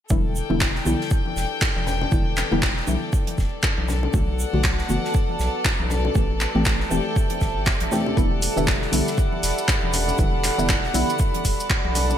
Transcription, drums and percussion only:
0.10 kick, high conga, shaker
0.36 shaker
0.50 high conga
0.61 kick, snare, clap, shaker
0.75 snare
0.86 high conga, shaker
1.01 snare
1.11 kick, shaker
1.26 high conga
1.36 snare, shaker
1.62 kick, snare, clap, shaker
1.76 high conga
1.87 snare, low conga, shaker
2.02 low conga
2.12 kick, high conga, shaker
2.37 clap, shaker
2.52 high conga
2.62 kick, snare, clap, shaker
2.77 snare
2.87 high conga, shaker
3.13 kick, shaker
3.27 closed hi-hat, high conga
3.38 kick, snare, shaker
3.63 kick, clap, shaker
3.78 high conga
3.88 snare, low conga, shaker
4.03 low conga
4.14 kick, high conga, shaker
4.39 shaker
4.54 high conga
4.63 kick, snare, clap, shaker
4.78 snare
4.89 high conga, shaker
5.05 snare
5.14 kick, shaker
5.29 high conga
5.39 snare, shaker
5.65 kick, snare, clap, shaker
5.80 high conga
5.90 snare, low conga, shaker
6.05 low conga
6.15 kick, high conga, shaker
6.40 clap, shaker
6.55 high conga
6.66 kick, snare, clap, shaker
6.80 snare
6.91 high conga, shaker
7.16 kick, shaker
7.30 closed hi-hat, high conga
7.41 kick, snare, shaker
7.66 kick, snare, clap, shaker
7.80 closed hi-hat, high conga
7.91 snare, low conga, shaker
8.06 low conga
8.17 kick, high conga, shaker
8.42 open hi-hat, shaker
8.57 high conga, shaker
8.68 kick, snare, clap, shaker
8.82 snare
8.93 open hi-hat, high conga, shaker
9.07 snare, shaker
9.18 kick, shaker
9.33 high conga
9.43 snare, open hi-hat, shaker
9.58 shaker
9.68 kick, snare, clap, shaker
9.83 high conga
9.93 snare, open hi-hat, low conga, shaker
10.08 low conga, shaker
10.18 kick, high conga, shaker
10.44 clap, open hi-hat, shaker
10.59 high conga, shaker
10.69 kick, snare, clap, shaker
10.83 snare
10.94 open hi-hat, high conga, shaker
11.10 shaker
11.19 kick, shaker
11.34 closed hi-hat, high conga
11.45 kick, snare, open hi-hat, shaker
11.60 shaker
11.70 kick, clap, shaker
11.85 high conga
11.95 snare, open hi-hat, low conga, shaker
12.10 low conga, shaker

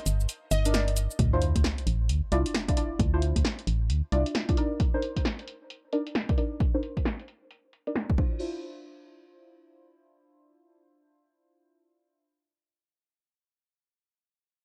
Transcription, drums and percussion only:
0.06 open hi-hat, shaker
0.20 shaker
0.29 closed hi-hat, shaker
0.51 open hi-hat, shaker
0.65 closed hi-hat, shaker
0.74 snare, shaker
0.88 closed hi-hat
0.97 open hi-hat, shaker
1.11 shaker
1.19 kick, closed hi-hat
1.42 open hi-hat
1.56 kick, closed hi-hat
1.64 snare
1.78 closed hi-hat
1.87 open hi-hat
2.09 closed hi-hat
2.32 open hi-hat
2.46 closed hi-hat
2.54 snare
2.68 kick, closed hi-hat
2.77 open hi-hat
2.99 kick, closed hi-hat
3.22 open hi-hat
3.36 kick, closed hi-hat
3.45 snare
3.59 closed hi-hat
3.67 open hi-hat
3.90 closed hi-hat
4.12 open hi-hat
4.26 closed hi-hat
4.35 snare
4.49 kick, closed hi-hat
4.57 open hi-hat
4.80 kick, closed hi-hat
5.02 open hi-hat
5.16 kick, closed hi-hat
5.25 snare
5.39 closed hi-hat
5.48 open hi-hat
5.70 closed hi-hat
5.93 open hi-hat
6.07 closed hi-hat
6.15 snare
6.29 kick, closed hi-hat
6.38 open hi-hat
6.60 kick, closed hi-hat
6.83 open hi-hat
6.97 kick, closed hi-hat
7.05 snare
7.20 closed hi-hat
7.28 open hi-hat
7.51 closed hi-hat
7.73 open hi-hat
7.87 closed hi-hat
7.96 snare
8.10 kick, closed hi-hat
8.18 kick, crash

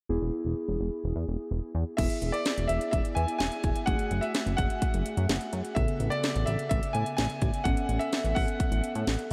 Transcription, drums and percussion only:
1.98 kick, closed hi-hat, crash
2.10 closed hi-hat
2.22 closed hi-hat
2.34 closed hi-hat
2.46 snare, closed hi-hat
2.58 closed hi-hat
2.69 closed hi-hat
2.81 closed hi-hat
2.93 kick, closed hi-hat
3.05 closed hi-hat
3.17 closed hi-hat
3.28 closed hi-hat
3.40 snare, closed hi-hat
3.52 closed hi-hat
3.64 kick, closed hi-hat
3.76 closed hi-hat
3.87 kick, closed hi-hat
3.99 closed hi-hat
4.11 closed hi-hat
4.23 closed hi-hat
4.34 snare, closed hi-hat
4.47 closed hi-hat
4.58 kick, closed hi-hat
4.70 closed hi-hat
4.82 kick, closed hi-hat
4.94 closed hi-hat
5.06 closed hi-hat
5.17 closed hi-hat
5.29 snare, closed hi-hat
5.41 closed hi-hat
5.53 closed hi-hat
5.65 closed hi-hat
5.76 kick, closed hi-hat
5.88 closed hi-hat
6.00 closed hi-hat
6.12 closed hi-hat
6.24 snare, closed hi-hat
6.36 closed hi-hat
6.47 closed hi-hat
6.59 closed hi-hat
6.71 kick, closed hi-hat
6.83 closed hi-hat
6.95 closed hi-hat
7.06 closed hi-hat
7.18 snare, closed hi-hat
7.30 closed hi-hat
7.42 kick, closed hi-hat
7.54 closed hi-hat
7.65 kick, closed hi-hat
7.77 closed hi-hat
7.89 closed hi-hat
8.01 closed hi-hat
8.13 snare, closed hi-hat
8.25 closed hi-hat
8.36 kick, open hi-hat
8.48 closed hi-hat
8.60 kick, closed hi-hat
8.72 closed hi-hat
8.84 closed hi-hat
8.95 closed hi-hat
9.07 snare, closed hi-hat
9.19 closed hi-hat

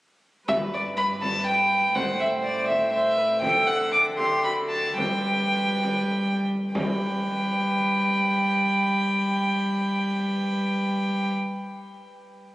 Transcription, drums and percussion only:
0.48 frame drum
1.22 frame drum
1.95 frame drum
2.69 frame drum
3.42 frame drum
4.18 frame drum
4.98 frame drum
5.83 frame drum
6.75 frame drum

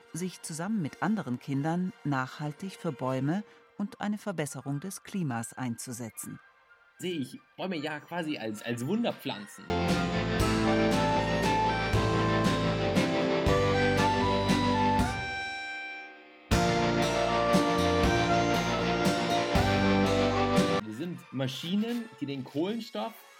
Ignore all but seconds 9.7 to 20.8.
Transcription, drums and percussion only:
9.88 snare, ride
10.39 kick, crash
10.91 snare, ride
11.42 snare, ride
11.93 kick, ride
12.44 snare, ride
12.95 snare, ride
13.46 kick, ride
13.97 snare, ride
14.48 snare, ride
14.99 kick, crash
16.51 kick, crash
17.02 ride
17.53 snare, ride
17.78 ride
18.03 kick, ride
18.54 ride
19.05 snare, ride
19.30 ride
19.55 kick, crash
20.06 ride
20.56 snare, ride

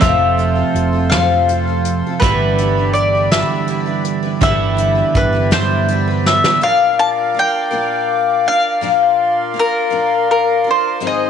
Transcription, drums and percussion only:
0.02 kick, closed hi-hat
0.39 closed hi-hat
0.75 closed hi-hat
1.11 snare, closed hi-hat
1.49 closed hi-hat
1.85 closed hi-hat
2.22 kick, closed hi-hat
2.58 closed hi-hat
2.95 closed hi-hat
3.31 snare, closed hi-hat
3.67 closed hi-hat
4.04 closed hi-hat
4.41 kick, closed hi-hat
4.78 closed hi-hat
5.15 kick, closed hi-hat
5.51 snare, closed hi-hat
5.88 closed hi-hat
6.26 snare
6.44 snare

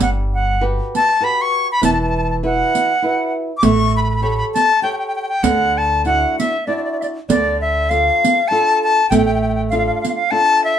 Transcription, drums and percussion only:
0.00 riq
0.95 riq
1.83 riq
2.75 riq
3.63 riq
4.56 riq
5.44 riq
6.05 riq
6.40 riq
7.02 riq
7.30 riq
7.91 riq
8.25 riq
9.12 riq
9.72 riq
10.05 riq

